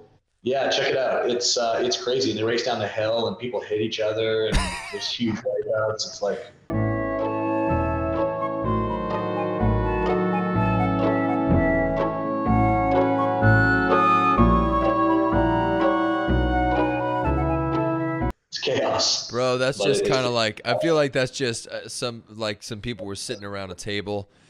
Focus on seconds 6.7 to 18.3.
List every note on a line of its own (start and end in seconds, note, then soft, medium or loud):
6.70 7.12 A1 medium
6.70 7.12 A2 medium
6.70 8.63 A2 medium
6.70 8.66 E3 medium
6.70 8.65 C#4 medium
6.70 7.21 E4 soft
6.70 8.62 E4 medium
6.70 8.66 C#5 medium
6.70 7.68 C#5 medium
6.70 7.20 E5 medium
6.98 7.45 A3 soft
7.21 7.58 E4 medium
7.21 8.15 E4 soft
7.21 7.58 A4 medium
7.21 7.58 C#5 medium
7.21 8.39 A5 medium
7.46 7.92 A3 soft
7.69 8.08 E1 medium
7.69 8.08 E2 medium
7.69 8.67 E3 soft
7.69 8.16 E5 medium
7.93 8.39 A3 soft
8.17 8.67 E4 soft
8.17 8.53 E4 medium
8.17 8.53 A4 medium
8.17 8.64 C#5 medium
8.17 8.53 C#5 medium
8.40 8.88 A3 soft
8.40 8.46 C#6 medium
8.64 9.03 A1 medium
8.64 9.59 A2 medium
8.64 9.03 A2 medium
8.64 10.57 D#3 medium
8.64 10.39 F#3 medium
8.64 10.39 D#4 medium
8.64 10.57 F#4 medium
8.64 9.59 C5 medium
8.64 8.88 C6 medium
8.89 9.35 A3 soft
8.89 8.95 B5 medium
9.12 9.48 F#4 medium
9.12 10.07 F#4 soft
9.12 9.48 A4 medium
9.12 9.48 D#5 medium
9.12 9.19 A5 medium
9.36 10.31 A3 soft
9.36 9.42 G#5 medium
9.60 9.98 A1 medium
9.60 9.98 A2 medium
9.60 10.55 A2 medium
9.60 10.07 B4 medium
9.60 9.66 F#5 medium
9.83 10.58 F#3 medium
9.83 10.07 A5 medium
10.08 10.44 F#4 medium
10.08 10.58 F#4 medium
10.08 10.44 A4 medium
10.08 11.68 A4 medium
10.08 10.44 D#5 medium
10.08 10.14 F#5 medium
10.32 10.79 A3 medium
10.32 10.39 G#5 medium
10.55 10.94 A1 medium
10.55 10.94 A2 medium
10.55 12.46 A2 medium
10.55 12.30 E3 medium
10.55 12.43 E3 medium
10.55 12.30 C#4 medium
10.55 14.34 C#4 medium
10.55 10.79 A5 loud
10.79 11.27 A3 medium
10.79 10.85 F#5 medium
11.03 11.98 E4 medium
11.03 11.40 E4 medium
11.03 11.39 A4 medium
11.03 11.39 C#5 medium
11.03 11.27 E5 medium
11.28 11.75 A3 medium
11.28 11.34 F#5 medium
11.51 11.89 E1 medium
11.51 11.89 E2 medium
11.51 12.49 E3 medium
11.51 11.99 E5 medium
11.76 12.23 A3 medium
11.99 12.35 E4 medium
11.99 12.49 E4 medium
11.99 12.35 A4 medium
11.99 12.91 C#5 medium
11.99 12.35 C#5 medium
12.24 13.65 A3 medium
12.47 12.85 A1 medium
12.47 12.85 A2 loud
12.47 13.42 A2 medium
12.47 14.34 F#3 medium
12.47 14.39 C#4 medium
12.47 13.15 F#5 loud
12.71 13.18 C#4 medium
12.94 13.30 F#4 medium
12.94 13.89 F#4 medium
12.94 13.30 A4 medium
12.94 13.41 B4 medium
12.94 13.30 C#5 medium
13.18 14.13 C#4 medium
13.18 13.24 C#6 loud
13.42 13.80 A1 medium
13.42 13.80 A2 medium
13.42 14.40 A2 medium
13.42 14.36 A4 medium
13.42 13.89 F#6 loud
13.67 14.40 A3 medium
13.90 14.25 F#4 medium
13.90 14.40 F#4 medium
13.90 14.26 A4 medium
13.90 14.26 C#5 medium
13.90 14.39 D#6 loud
14.14 16.31 C#4 medium
14.37 14.75 A#1 loud
14.37 14.76 A#2 loud
14.37 16.31 A#2 medium
14.37 16.25 G3 medium
14.37 16.12 G3 medium
14.37 16.31 E4 medium
14.37 16.12 E4 medium
14.37 15.35 C#5 medium
14.37 15.09 C#6 loud
14.62 15.08 E4 medium
14.85 15.21 E4 medium
14.85 15.21 G4 medium
14.85 15.80 G4 medium
14.85 15.22 C#5 medium
15.09 15.56 E4 medium
15.09 15.15 B5 loud
15.26 15.32 B5 medium
15.33 15.71 A#1 medium
15.33 15.71 A#2 medium
15.33 16.31 A#3 medium
15.33 17.26 F#5 loud
15.33 15.82 A#5 loud
15.57 16.04 E4 medium
15.80 16.17 E4 medium
15.80 16.16 G4 medium
15.80 16.31 G4 medium
15.80 16.17 C#5 medium
15.80 16.29 C#6 medium
16.05 16.31 E4 medium
16.29 16.67 B1 medium
16.29 17.27 B2 medium
16.29 16.67 B2 medium
16.29 17.27 F#3 medium
16.29 17.24 F#3 medium
16.29 17.23 D#4 medium
16.29 17.27 D#4 medium
16.52 16.99 D#4 medium
16.52 16.77 F#5 medium
16.75 17.13 D#4 medium
16.75 17.13 F#4 medium
16.75 17.27 F#4 soft
16.75 17.13 B4 medium
16.75 17.01 G#5 medium
17.00 17.27 D#4 soft
17.00 17.23 B5 medium
17.24 17.63 C#2 medium
17.24 18.24 C#3 medium
17.24 17.63 C#3 medium
17.24 18.21 E3 medium
17.24 18.22 E3 medium
17.24 18.31 E4 medium
17.24 18.21 E5 medium
17.24 17.30 A5 medium
17.37 17.43 F#5 medium
17.49 17.97 E4 soft
17.49 17.55 G#5 medium
17.72 18.24 C#4 soft
17.72 18.09 E4 medium
17.72 18.10 E4 medium
17.72 18.10 A4 medium
17.72 17.97 A5 medium
17.98 18.31 E4 soft
17.98 18.23 E5 medium
18.21 18.31 B1 medium
18.21 18.31 B2 medium
18.21 18.31 F#3 medium
18.21 18.31 F#3 soft
18.21 18.31 B4 medium
18.21 18.31 F#5 medium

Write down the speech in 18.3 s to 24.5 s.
it's chaos. Bro, that's But just kind of like I feel like that's just uh, some like some people were sitting around a table